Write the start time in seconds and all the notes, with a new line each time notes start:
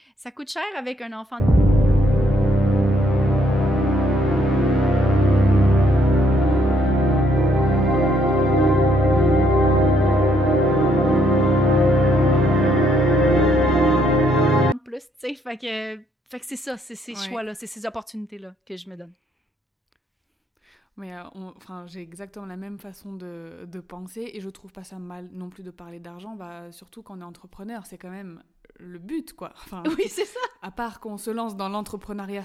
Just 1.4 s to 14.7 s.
Already playing: C2 G2 C5
1.47 D#4, impact
2.10 F4
4.88 G4
6.00 C5
11.91 G#4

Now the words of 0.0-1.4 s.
ça coûte cher avec un enfant